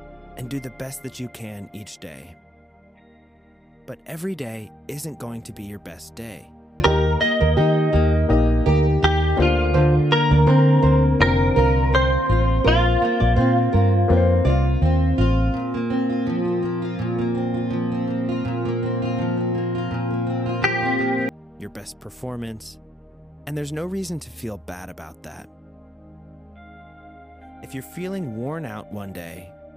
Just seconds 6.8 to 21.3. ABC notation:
X:1
M:4/4
L:1/16
Q:"Swing 16ths" 1/4=83
K:Bb
V:1 name="Clean electric guitar"
B2 e8 z2 G2 F2- | F2 B6 B4 c4 | F12- F2 z2 | z16 |
z12 G4 |]
V:2 name="Nylon-string guitar"
G z2 B G2 G z3 B z4 z | c z2 d c2 c z3 B z4 z | B z2 d c2 B z3 d z4 z | z16 |
z16 |]
V:3 name="Upright piano"
[B,EGe]6 z2 [B,EGe]6 [B,DFc]2- | [B,DFc]4 z4 [B,DFc]6 z2 | [B,CFc]6 z2 [B,CF_c=c]6 z2 | z16 |
z16 |]
V:4 name="Steel-string acoustic guitar"
z2 B,2 E2 B,2 E2 G2 E2 D,2 | D,2 B,2 C2 B,2 C2 F2 C2 F2 | z2 B,2 C2 B,2 C2 F2 C2 F2 | B,, B, C F F, C B, F B,, B, C F F, C B, F |
B,, B, C F F, C B, F B,, B, C F F, C B, F |]
V:5 name="Fingered electric bass" clef=bass
E,,2 z E,, E,2 E,,2 B,,,2 D,,2 E,,2 D,,2- | D,,2 z D,, D,2 D,,2 F,,,2 C,,4 A,,,2 | B,,,2 z B,,, B,,2 G,,2 F,,2 C,,2 E,,2 A,,,2 | z16 |
z16 |]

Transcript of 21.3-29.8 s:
your best performance, and there's no reason to feel bad about that. If you're feeling worn out one day,